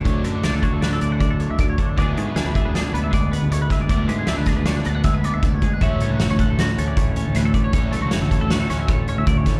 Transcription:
<<
  \new Staff \with { instrumentName = "Clean electric guitar" } { \time 5/4 \key e \mixolydian \tempo 4 = 156 cis''8 a'16 fis'16 d''16 a'16 cis''16 a'16 b'16 a'16 d''16 fis''16 d''16 a'16 cis''16 e''16 d''16 cis''8 a'16 | d''8 cis''16 b'16 gis'16 b'16 e''16 b'16 gis'8 b'16 e''16 d''8 b'8 cis''16 b'16 e''16 d''16 | d''8 b'16 gis'16 e''16 b'16 d''16 b'16 cis''16 b'16 d''16 fis''16 e''16 b'16 d''16 e''16 d''16 cis''8 b'16 | e''8 cis''16 b'16 a'16 cis''16 fis''16 a'16 fis'8 a'16 d''16 cis''8 a'8 b'16 a'16 d''16 cis''16 |
cis''8 a'16 fis'16 cis''16 a'16 cis''16 a'16 b'16 a'16 cis''16 e''16 cis''16 a'16 cis''16 e''16 d''16 cis''8 a'16 | }
  \new Staff \with { instrumentName = "Clean electric guitar" } { \time 5/4 \key e \mixolydian << { r4 d'8 fis'8 d'2. | <gis b d' gis'>4 d'8 gis'8 d'8 b4 b4. | r4 d'8 gis'8 d'8 b4 b4. | <a, cis' fis'>4 fis'8 a'8 fis'8 cis'4 cis'4. |
r4 fis'8 a'8 fis'8 cis'4 cis'4. | } \\ { <d, d>8 d2~ d8 d4 d,8 d8 | d,8 gis2~ gis8 gis4 d,8 gis8 | d,8 gis2~ gis8 gis4 d,8 gis8 | d,8 a,2~ a,8 a,4 d,8 a,8 |
d,8 a,2~ a,8 a,4 d,8 a,8 | } >> }
  \new Staff \with { instrumentName = "Overdriven electric guitar" } { \time 5/4 \key e \mixolydian <d fis a d'>1~ <d fis a d'>4 | <d gis b e'>1~ <d gis b e'>4 | <d gis b e'>1~ <d gis b e'>4 | <a, e a cis' e'>1~ <a, e a cis' e'>4 |
<a, e a cis' e'>1~ <a, e a cis' e'>4 | }
  \new Staff \with { instrumentName = "Fingered electric bass" } { \clef bass \time 5/4 \key e \mixolydian d,8 fis,8 cis,16 d,8 d,8. d,4~ d,16 d,16 d,8 r8 | d,8 gis,8 d,16 d,8 d,8. d,4~ d,16 d,16 d,8 r8 | d,8 gis,8 d,16 d,8 d,8. d,4~ d,16 d,16 d,8 r8 | d,8 cis,8 fis,,16 d,8 d,8. d,4~ d,16 d,16 d,8 r8 |
d,8 cis,8 fis,,16 d,8 d,8. d,4~ d,16 d,16 d,8 r8 | }
  \new DrumStaff \with { instrumentName = "Drums" } \drummode { \time 5/4 <hh bd>8 hh8 <hh sn>8 <hh bd>8 <hh sn>8 hh8 <hh bd>8 hh8 <hh bd>8 <hh bd>8 | <hh bd>8 hh8 <hh sn>8 <hh bd>8 <hh sn>8 hh8 <hh bd>8 hh8 hh8 <hh bd sn>8 | <hh bd>8 hh8 <hh sn>8 <hh bd sn>8 <hh sn>8 hh8 <hh bd sn>8 hh8 <hh bd>8 <hh bd>8 | <hh bd>8 hh8 <hh sn>8 <hh bd>8 <hh sn>8 hh8 <hh bd>8 hh8 <hh sn>8 <hh bd>8 |
<hh bd>8 hh8 <hh sn>8 <hh bd>8 <hh sn>8 <hh sn>8 <hh bd>8 hh8 <hh bd>8 <hh bd sn>8 | }
>>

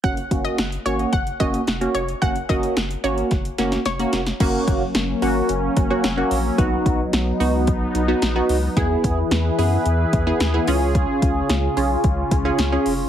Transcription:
<<
  \new Staff \with { instrumentName = "Synth pluck" } { \time 4/4 \key fis \major \tempo 4 = 110 fis''16 r8 dis''16 r8 cis''8 fis''8 dis''16 r8. cis''16 r16 | fis''8 dis''8 r8 cis''4 r8 cis''8. r16 | r1 | r1 |
r1 | r1 | }
  \new Staff \with { instrumentName = "Analog polysynth" } { \time 4/4 \key fis \major <ais cis' fis'>16 r16 <ais cis' fis'>8 r8 <ais cis' fis'>8 r8 <ais cis' fis'>8 r16 <ais cis' fis'>8 r16 | <ais cis' fis'>16 r16 <ais cis' fis'>8 r8 <ais cis' fis'>8 r8 <ais cis' fis'>8 r16 <ais cis' fis'>8 r16 | <ais cis' fis'>8. r8. <ais cis' fis'>8 r8 <cis' fis'>16 <ais cis' fis'>16 r16 <ais cis' fis'>8 r16 | <b dis' fis'>8. r8. <b dis' fis'>8 r8 <dis' fis'>16 <b dis' fis'>16 r16 <b dis' fis'>8 r16 |
<b e' gis'>8. r8. <b e' gis'>8 r8 <e' gis'>16 <b e' gis'>16 r16 <b e' gis'>16 <cis' eis' gis'>8~ | <cis' eis' gis'>4 r8 <cis' eis' gis'>8 r8 <eis' gis'>16 <cis' eis' gis'>16 r16 <cis' eis' gis'>8 r16 | }
  \new Staff \with { instrumentName = "Analog synth pad" } { \time 4/4 \key fis \major << { r1 | r1 | <ais cis'>1 | <b dis'>1 |
<e gis' b'>2.~ <e gis' b'>8 <cis eis'>8~ | <cis eis'>1 | } \\ { r1 | r1 | fis1~ | fis1 |
e'2.~ e'8 cis'8~ | cis'1 | } >> }
  \new Staff \with { instrumentName = "Analog synth bass" } { \clef bass \time 4/4 \key fis \major fis,,8 fis,,8 fis,,8 gis,,8 fis,,8 fis,,8 eis,,8 eis,,8 | fis,,8 fis,,8 fis,,8 gis,,8 fis,,8 fis,,8 eis,,8 eis,,8 | fis,,8 fis,,8 fis,,8 gis,,8 fis,,8 fis,,8 eis,,8 ais,,8 | b,,8 b,,8 b,,8 cis,8 b,,8 b,,8 ais,,8 cis,8 |
e,8 e,8 e,8 fis,8 e,8 e,8 dis,8 cis,8~ | cis,8 cis,8 cis,8 b,,8 cis,8 cis,8 cis,8 eis,,8 | }
  \new DrumStaff \with { instrumentName = "Drums" } \drummode { \time 4/4 <hh bd>16 hh16 <hh bd>16 hh16 <hh sn>16 hh16 hh16 hh16 <hh bd>16 hh16 <hh bd>16 hh16 <hh sn>16 hh16 hh16 hh16 | <hh bd>16 hh16 <hh bd>16 hh16 <hh sn>16 hh16 hh16 hh16 <hh bd sn>16 hh16 <hh sn>16 <hh sn>16 <hh sn>16 hh16 <hh sn>16 <hh sn>16 | <cymc hh bd>8 <hh bd>8 <hh sn>8 hho8 hh8 <hh bd>8 <hh sn>8 hho8 | <hh bd>8 <hh bd>8 <hh sn>8 hho8 <hh bd>8 hh8 <hh sn>8 hho8 |
<hh bd>8 <hh bd>8 <hh sn>8 hho8 hh8 <hh bd>8 <hh sn>8 hho8 | <hh bd>8 <hh bd>8 <hh sn>8 hho8 <hh bd>8 <hh bd>8 <hh sn>8 hho8 | }
>>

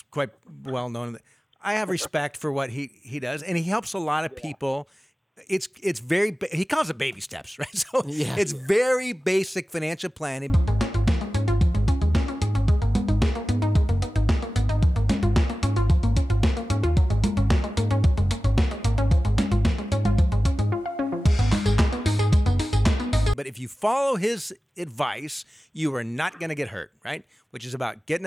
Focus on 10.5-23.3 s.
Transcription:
<<
  \new Staff \with { instrumentName = "Synth arpeggio sound" } { \time 4/4 \key cis \mixolydian \tempo 4 = 112 eis16 gis16 cis'16 eis'16 eis16 gis16 cis'16 eis'16 eis16 gis16 cis'16 gis16 cis'16 cis'16 gis'16 cis'16 | gis16 ais16 b16 dis'16 gis16 ais16 b16 dis'16 gis16 ais16 b16 dis'16 gis16 ais16 b16 dis'16 | eis16 ais16 cis'16 eis'16 eis16 ais16 cis'16 eis'16 eis16 ais16 cis'16 eis'16 eis16 ais16 cis'16 eis'16 | fis16 gis16 ais16 cis'16 fis16 gis16 ais16 cis'16 fis16 gis16 ais16 cis'16 fis16 gis16 ais16 cis'16 |
eis16 gis16 cis'16 eis'16 eis16 gis16 cis'16 eis'16 eis16 gis16 cis'16 gis16 eis'16 eis''16 cis'16 eis16 | gis16 b16 dis'16 gis'16 gis16 b16 dis'16 gis'16 gis16 b16 dis'16 gis'16 gis16 b16 dis'16 gis'16 | }
  \new Staff \with { instrumentName = "Picked electric bass" } { \clef bass \time 4/4 \key cis \mixolydian r16 gis,,16 r16 gis,,16 r8 gis,16 gis,,16 r16 gis,,16 r16 dis,16 r8 gis,16 gis,,16 | r16 gis,,16 r16 gis,,16 r8 gis,16 gis,16 r16 fis,,16 r16 gis,,16 r8 gis,,16 gis,,16 | r16 gis,,16 r16 gis,,16 r8 gis,16 gis,,16 r16 gis,,16 r16 gis,,16 r8 gis,16 dis,16 | r16 gis,,16 r16 gis,,16 r8 gis,16 gis,16 r16 fis,,16 r16 gis,,16 r8 gis,,16 gis,,16 |
r16 gis,,16 r16 gis,,16 r8 gis,16 gis,,16 r16 gis,,16 r16 gis,16 r4 | r16 gis,,16 r16 gis,,16 r8 gis,16 gis,16 r16 fis,,16 r16 gis,,16 r8 gis,,16 gis,,16 | }
  \new DrumStaff \with { instrumentName = "Drums" } \drummode { \time 4/4 <hh bd>16 hh16 <hh sn>16 hh16 <hh bd sn>16 hh16 hh16 hh16 <hh bd>16 hh16 <hh bd>16 hh16 <hh bd sn>16 hh16 hh16 hh16 | <hh bd>16 hh16 <cgho hh>16 hh16 <hh bd sn>16 hh16 hh16 hh16 <hh bd>16 hh16 hh16 hh16 <hh bd sn>16 hh16 hh16 hh16 | <hh bd>16 hh16 <cgho hh sn>16 hh16 <hh bd sn>16 hh16 hh16 hh16 <hh bd>16 hh16 <hh bd>16 hh16 <hh bd sn>16 hh16 hh16 hh16 | <hh bd>16 hh16 <cgho hh>16 hh16 <hh bd sn>16 hh16 hh16 hh16 <hh bd>16 hh16 hh16 hh16 <hh bd sn>16 hh16 hh16 hh16 |
<hh bd>16 hh16 <cgho hh sn>16 hh16 <hh bd sn>16 hh16 hh16 <cgho hh>16 <hh bd>16 hh16 <hh bd>16 hh16 r4 | <cymc hh bd tamb>16 <hh tamb>16 <hc cgho hho>16 <hh tamb>16 <hc hh bd sn tamb>16 <hh tamb>16 hho16 <hh tamb>16 <hh bd tamb>16 <hh tamb>16 hho16 <hh tamb>16 <hc hh bd sn tamb>16 <hh tamb>16 hho16 <hh tamb>16 | }
>>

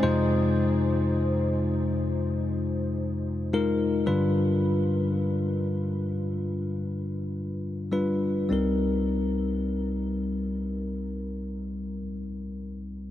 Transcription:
<<
  \new Staff \with { instrumentName = "Tine electric piano" } { \time 4/4 \key c \minor \tempo 4 = 54 <aes ees' f' c''>2 r4. <aes ees' f' bes'>8 | <g d' f' b'>2 r4. <g d' f' b'>8 | <g c' ees' bes'>1 | }
  \new Staff \with { instrumentName = "Tine electric piano" } { \clef bass \time 4/4 \key c \minor <f, c>1 | <g, d>1 | c,1 | }
>>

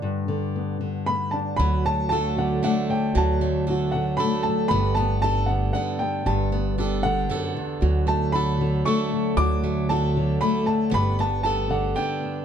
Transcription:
<<
  \new Staff \with { instrumentName = "Upright piano" } { \time 3/4 \key d \major \tempo 4 = 116 r2 b''8 a''8 | b''8 a''8 a''8 fis''8 fis''8 g''8 | a''4 r8 fis''8 b''8 a''8 | b''8 a''8 a''8 fis''8 fis''8 g''8 |
a''4 r8 fis''4 r8 | r8 a''8 b''4 cis'''4 | d'''4 a''4 b''8 a''8 | b''8 a''8 a''8 fis''8 g''4 | }
  \new Staff \with { instrumentName = "Steel-string acoustic guitar" } { \time 3/4 \key d \major r2. | fis8 a8 <a d' a'>4 <a d' a'>4 | fis8 a8 <a d' a'>4 <a d' a'>4 | b8 b8 <b d' a'>4 <b d' a'>4 |
b8 b8 <b d' a'>4 <b d' a'>4 | fis8 a8 <a d' a'>4 <a d' a'>4 | fis8 a8 <a d' a'>4 <a d' a'>4 | b8 b8 <b d' a'>4 <b d' a'>4 | }
  \new Staff \with { instrumentName = "Nylon-string guitar" } { \clef bass \time 3/4 \key d \major << { r4 b4 b8 d'8 | fis'8 fis8 fis'8 fis8 a8 fis8 | fis'8 fis8 fis'8 fis8 a8 fis8 | g'8 b8 g'8 b8 d'8 b8 |
g'8 b8 g'8 b4. | fis'8 fis8 fis'8 fis8 a8 fis8 | fis'8 fis8 fis'8 fis8 a8 fis8 | g'8 b8 g'8 b8 d'8 b8 | } \\ { <g, d>8 d4 d4. | d,4. d4. | d,4. d4. | g,4. d4. |
g,4. d8 fis,8 e,8 | d,4. d4. | d,4. d4. | g,4. d4. | } >> }
  \new Staff \with { instrumentName = "Upright bass" } { \clef bass \time 3/4 \key d \major r2. | d,2 r4 | d,2 r4 | g,,2 r4 |
g,,2 r4 | d,2 r4 | d,2 r4 | g,,2 r4 | }
>>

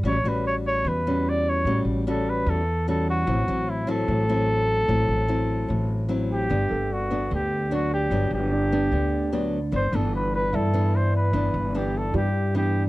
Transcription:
<<
  \new Staff \with { instrumentName = "Flugelhorn" } { \time 4/4 \key g \major \tempo 4 = 149 cis''8 b'8 cis''8 cis''8 b'4 d''8 cis''8~ | cis''8 r8 a'8 b'8 a'4 a'8 fis'8~ | fis'4 e'8 a'2~ a'8~ | a'2. r8 g'8~ |
g'4 fis'4 g'4 fis'8 g'8~ | g'8 g'2. r8 | c''8 a'8 b'8 b'8 a'4 c''8 b'8~ | b'4 g'8 a'8 g'4 g'8. r16 | }
  \new Staff \with { instrumentName = "Grand piano" } { \time 4/4 \key g \major r1 | r1 | r1 | r1 |
r8 a'2. r8 | r4 d'2. | r2 e'2~ | e'4 r4 g'2 | }
  \new Staff \with { instrumentName = "Nylon-string guitar" } { \time 4/4 \key g \major << { <g cis' fis'>8 <g cis' fis'>2 <g cis' fis'>4. | <g cis' fis'>4 <g cis' fis'>4. r8 <g cis' fis'>4 | <fis c' e'>8 <fis c' e'>4 <fis c' e'>4 <fis c' e'>4. | <fis c' e'>4 <fis c' e'>2 <fis c' e'>4 |
<b d'>4 r8 <b d'>4. <fis b d'>4 | <fis b d'>4 r8 <b d'>4. <fis b d'>8 r8 | <e b d'>8 <e b d'>2 <e b d'>4. | <e b d'>4 <e b d'>4. r8 <e b d'>4 | } \\ { a,2 e2 | a,2 e2 | a,2 a,2 | a,2 a,2 |
g,2 d2 | g,2 d2 | g,2 g,2 | g,2 g,2 | } >> }
  \new Staff \with { instrumentName = "Upright bass" } { \clef bass \time 4/4 \key g \major a,,8 a,,4. e,2 | a,,8 a,,4. e,2 | a,,8 a,,4. a,,2 | a,,8 a,,4. a,,2 |
g,,8 g,,4. d,2 | g,,8 g,,4. d,2 | g,,8 g,,4. g,2 | g,,8 g,,4. g,2 | }
>>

